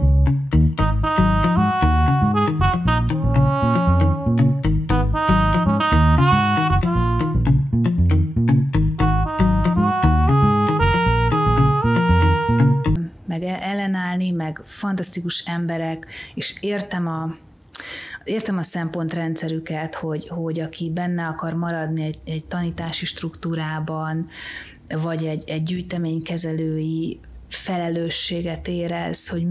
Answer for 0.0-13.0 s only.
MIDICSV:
0, 0, Header, 1, 5, 480
1, 0, Start_track
1, 0, Tempo, 513699
1, 735, Time_signature, 4, 2, 24, 8
1, 12106, End_track
2, 0, Start_track
2, 0, Title_t, "Trombone"
2, 0, Program_c, 0, 57
2, 0, Note_on_c, 0, 61, 94
2, 252, Note_off_c, 0, 61, 0
2, 734, Note_on_c, 0, 63, 83
2, 842, Note_off_c, 0, 63, 0
2, 966, Note_on_c, 0, 63, 95
2, 1462, Note_on_c, 0, 66, 110
2, 1476, Note_off_c, 0, 63, 0
2, 2181, Note_off_c, 0, 66, 0
2, 2187, Note_on_c, 0, 68, 101
2, 2293, Note_off_c, 0, 68, 0
2, 2438, Note_on_c, 0, 66, 95
2, 2542, Note_off_c, 0, 66, 0
2, 2682, Note_on_c, 0, 63, 94
2, 2785, Note_off_c, 0, 63, 0
2, 2916, Note_on_c, 0, 61, 88
2, 4311, Note_off_c, 0, 61, 0
2, 4575, Note_on_c, 0, 59, 80
2, 4684, Note_off_c, 0, 59, 0
2, 4810, Note_on_c, 0, 63, 102
2, 5261, Note_off_c, 0, 63, 0
2, 5287, Note_on_c, 0, 61, 83
2, 5410, Note_off_c, 0, 61, 0
2, 5417, Note_on_c, 0, 63, 100
2, 5750, Note_off_c, 0, 63, 0
2, 5773, Note_on_c, 0, 66, 125
2, 6222, Note_off_c, 0, 66, 0
2, 6257, Note_on_c, 0, 66, 95
2, 6314, Note_off_c, 0, 66, 0
2, 6400, Note_on_c, 0, 65, 90
2, 6840, Note_off_c, 0, 65, 0
2, 8406, Note_on_c, 0, 66, 85
2, 8635, Note_off_c, 0, 66, 0
2, 8649, Note_on_c, 0, 63, 84
2, 9099, Note_off_c, 0, 63, 0
2, 9123, Note_on_c, 0, 66, 99
2, 9606, Note_on_c, 0, 68, 105
2, 9620, Note_off_c, 0, 66, 0
2, 10083, Note_off_c, 0, 68, 0
2, 10088, Note_on_c, 0, 70, 107
2, 10539, Note_off_c, 0, 70, 0
2, 10573, Note_on_c, 0, 68, 98
2, 11048, Note_on_c, 0, 70, 102
2, 11062, Note_off_c, 0, 68, 0
2, 12012, Note_off_c, 0, 70, 0
2, 12106, End_track
3, 0, Start_track
3, 0, Title_t, "Clean electric guitar"
3, 0, Program_c, 1, 27
3, 252, Note_on_c, 1, 49, 74
3, 431, Note_off_c, 1, 49, 0
3, 493, Note_on_c, 1, 51, 68
3, 671, Note_off_c, 1, 51, 0
3, 736, Note_on_c, 1, 51, 86
3, 914, Note_off_c, 1, 51, 0
3, 1102, Note_on_c, 1, 54, 70
3, 1280, Note_off_c, 1, 54, 0
3, 1347, Note_on_c, 1, 53, 77
3, 1523, Note_off_c, 1, 53, 0
3, 1705, Note_on_c, 1, 51, 78
3, 1880, Note_off_c, 1, 51, 0
3, 1942, Note_on_c, 1, 49, 70
3, 2118, Note_off_c, 1, 49, 0
3, 2313, Note_on_c, 1, 51, 69
3, 2488, Note_off_c, 1, 51, 0
3, 2556, Note_on_c, 1, 53, 62
3, 2729, Note_off_c, 1, 53, 0
3, 2899, Note_on_c, 1, 51, 72
3, 3076, Note_off_c, 1, 51, 0
3, 3137, Note_on_c, 1, 49, 87
3, 3315, Note_off_c, 1, 49, 0
3, 3508, Note_on_c, 1, 53, 67
3, 3685, Note_off_c, 1, 53, 0
3, 3748, Note_on_c, 1, 51, 68
3, 3924, Note_off_c, 1, 51, 0
3, 4103, Note_on_c, 1, 49, 75
3, 4279, Note_off_c, 1, 49, 0
3, 4341, Note_on_c, 1, 51, 75
3, 4518, Note_off_c, 1, 51, 0
3, 4581, Note_on_c, 1, 51, 92
3, 4758, Note_off_c, 1, 51, 0
3, 4943, Note_on_c, 1, 54, 79
3, 5122, Note_off_c, 1, 54, 0
3, 5180, Note_on_c, 1, 53, 77
3, 5360, Note_off_c, 1, 53, 0
3, 5537, Note_on_c, 1, 51, 87
3, 5715, Note_off_c, 1, 51, 0
3, 5777, Note_on_c, 1, 49, 74
3, 5955, Note_off_c, 1, 49, 0
3, 6142, Note_on_c, 1, 51, 71
3, 6321, Note_off_c, 1, 51, 0
3, 6381, Note_on_c, 1, 53, 70
3, 6560, Note_off_c, 1, 53, 0
3, 6734, Note_on_c, 1, 51, 70
3, 6913, Note_off_c, 1, 51, 0
3, 6978, Note_on_c, 1, 49, 89
3, 7156, Note_off_c, 1, 49, 0
3, 7341, Note_on_c, 1, 53, 65
3, 7520, Note_off_c, 1, 53, 0
3, 7579, Note_on_c, 1, 51, 73
3, 7758, Note_off_c, 1, 51, 0
3, 7931, Note_on_c, 1, 49, 85
3, 8111, Note_off_c, 1, 49, 0
3, 8172, Note_on_c, 1, 51, 71
3, 8351, Note_off_c, 1, 51, 0
3, 8410, Note_on_c, 1, 51, 84
3, 8591, Note_off_c, 1, 51, 0
3, 8783, Note_on_c, 1, 54, 75
3, 8961, Note_off_c, 1, 54, 0
3, 9020, Note_on_c, 1, 53, 79
3, 9199, Note_off_c, 1, 53, 0
3, 9378, Note_on_c, 1, 51, 81
3, 9555, Note_off_c, 1, 51, 0
3, 9614, Note_on_c, 1, 49, 75
3, 9793, Note_off_c, 1, 49, 0
3, 9984, Note_on_c, 1, 51, 74
3, 10161, Note_off_c, 1, 51, 0
3, 10223, Note_on_c, 1, 53, 61
3, 10401, Note_off_c, 1, 53, 0
3, 10576, Note_on_c, 1, 51, 72
3, 10754, Note_off_c, 1, 51, 0
3, 10817, Note_on_c, 1, 49, 82
3, 10994, Note_off_c, 1, 49, 0
3, 11178, Note_on_c, 1, 53, 73
3, 11357, Note_off_c, 1, 53, 0
3, 11421, Note_on_c, 1, 51, 68
3, 11599, Note_off_c, 1, 51, 0
3, 11771, Note_on_c, 1, 49, 82
3, 11951, Note_off_c, 1, 49, 0
3, 12014, Note_on_c, 1, 51, 73
3, 12106, Note_off_c, 1, 51, 0
3, 12106, End_track
4, 0, Start_track
4, 0, Title_t, "Fingered electric bass"
4, 0, Program_c, 2, 33
4, 18, Note_on_c, 2, 37, 79
4, 221, Note_off_c, 2, 37, 0
4, 500, Note_on_c, 2, 39, 90
4, 605, Note_off_c, 2, 39, 0
4, 747, Note_on_c, 2, 32, 89
4, 947, Note_off_c, 2, 32, 0
4, 1107, Note_on_c, 2, 32, 89
4, 1310, Note_off_c, 2, 32, 0
4, 1467, Note_on_c, 2, 44, 79
4, 1571, Note_off_c, 2, 44, 0
4, 1703, Note_on_c, 2, 39, 101
4, 1905, Note_off_c, 2, 39, 0
4, 2072, Note_on_c, 2, 44, 90
4, 2273, Note_off_c, 2, 44, 0
4, 2423, Note_on_c, 2, 30, 69
4, 2528, Note_off_c, 2, 30, 0
4, 2666, Note_on_c, 2, 34, 97
4, 2867, Note_off_c, 2, 34, 0
4, 3024, Note_on_c, 2, 34, 91
4, 3229, Note_off_c, 2, 34, 0
4, 3386, Note_on_c, 2, 46, 77
4, 3490, Note_off_c, 2, 46, 0
4, 3619, Note_on_c, 2, 41, 100
4, 3823, Note_off_c, 2, 41, 0
4, 3983, Note_on_c, 2, 46, 89
4, 4188, Note_off_c, 2, 46, 0
4, 4338, Note_on_c, 2, 32, 78
4, 4446, Note_off_c, 2, 32, 0
4, 4574, Note_on_c, 2, 32, 89
4, 4780, Note_off_c, 2, 32, 0
4, 4939, Note_on_c, 2, 32, 94
4, 5146, Note_off_c, 2, 32, 0
4, 5288, Note_on_c, 2, 44, 78
4, 5400, Note_off_c, 2, 44, 0
4, 5530, Note_on_c, 2, 39, 89
4, 5738, Note_off_c, 2, 39, 0
4, 5906, Note_on_c, 2, 44, 87
4, 6110, Note_off_c, 2, 44, 0
4, 6263, Note_on_c, 2, 30, 73
4, 6369, Note_off_c, 2, 30, 0
4, 6498, Note_on_c, 2, 34, 91
4, 6702, Note_off_c, 2, 34, 0
4, 6864, Note_on_c, 2, 34, 93
4, 7069, Note_off_c, 2, 34, 0
4, 7221, Note_on_c, 2, 46, 81
4, 7328, Note_off_c, 2, 46, 0
4, 7457, Note_on_c, 2, 41, 88
4, 7662, Note_off_c, 2, 41, 0
4, 7815, Note_on_c, 2, 46, 84
4, 8023, Note_off_c, 2, 46, 0
4, 8174, Note_on_c, 2, 32, 76
4, 8283, Note_off_c, 2, 32, 0
4, 8411, Note_on_c, 2, 32, 88
4, 8618, Note_off_c, 2, 32, 0
4, 8774, Note_on_c, 2, 32, 86
4, 8982, Note_off_c, 2, 32, 0
4, 9129, Note_on_c, 2, 44, 82
4, 9240, Note_off_c, 2, 44, 0
4, 9375, Note_on_c, 2, 39, 99
4, 9580, Note_off_c, 2, 39, 0
4, 9740, Note_on_c, 2, 44, 91
4, 9945, Note_off_c, 2, 44, 0
4, 10095, Note_on_c, 2, 30, 78
4, 10204, Note_off_c, 2, 30, 0
4, 10337, Note_on_c, 2, 34, 94
4, 10541, Note_off_c, 2, 34, 0
4, 10711, Note_on_c, 2, 34, 89
4, 10912, Note_off_c, 2, 34, 0
4, 11063, Note_on_c, 2, 46, 76
4, 11168, Note_off_c, 2, 46, 0
4, 11299, Note_on_c, 2, 41, 97
4, 11502, Note_off_c, 2, 41, 0
4, 11668, Note_on_c, 2, 46, 83
4, 11870, Note_off_c, 2, 46, 0
4, 12027, Note_on_c, 2, 32, 77
4, 12106, Note_off_c, 2, 32, 0
4, 12106, End_track
5, 0, Start_track
5, 0, Title_t, "Muted fingered electric bass strokes"
5, 630, Note_on_c, 9, 29, 31
5, 723, Note_off_c, 9, 29, 0
5, 2555, Note_on_c, 9, 29, 32
5, 2649, Note_off_c, 9, 29, 0
5, 4461, Note_on_c, 9, 29, 38
5, 4555, Note_off_c, 9, 29, 0
5, 8298, Note_on_c, 9, 29, 35
5, 8392, Note_off_c, 9, 29, 0
5, 12106, End_track
0, 0, End_of_file